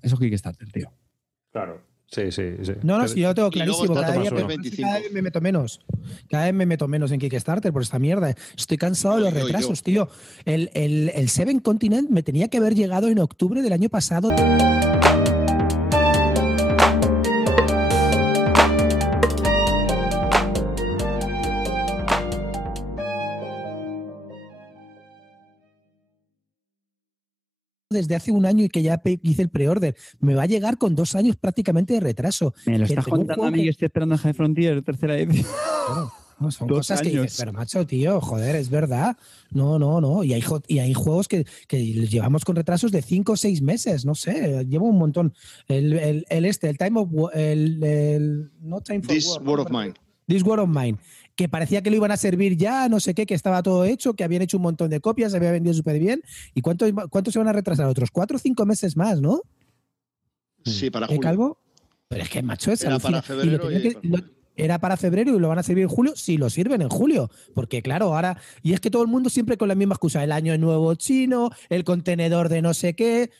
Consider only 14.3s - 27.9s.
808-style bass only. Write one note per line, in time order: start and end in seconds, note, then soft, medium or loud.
14.37 14.91 D#2 loud
14.93 15.17 D#2 loud
15.15 15.25 G2 loud
15.26 15.58 D#2 loud
15.59 15.83 D#2 loud
15.81 15.91 F2 loud
15.92 16.13 D2 loud
16.14 16.67 D2 loud
16.70 17.01 D2 loud
17.02 17.23 D2 loud
17.46 17.89 D2 loud
17.90 18.14 D2 loud
18.12 18.24 F2 loud
18.46 18.77 D2 loud
18.79 19.11 D2 loud
19.12 19.44 D2 loud
19.45 19.66 G1 loud
19.67 20.21 F1 loud
20.23 20.54 G1 loud
20.55 20.90 G1 loud
20.89 20.99 G2 medium
20.99 21.42 G1 loud
21.43 21.97 G1 loud
21.99 22.23 G1 loud
22.21 22.31 A#1 loud
22.32 22.64 G1 loud
22.65 22.89 G1 loud
22.87 22.97 A1 loud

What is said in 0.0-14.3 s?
Eso es Kickstarter, tío. Claro. Sí, sí, sí. No, no, sí, yo lo tengo clarísimo. Cada, día, cada, vez me meto menos. Cada vez me meto menos en Kickstarter por esta mierda. Estoy cansado de los retrasos, tío. El, el, el, Seven Continent me tenía que haber llegado en octubre del año pasado,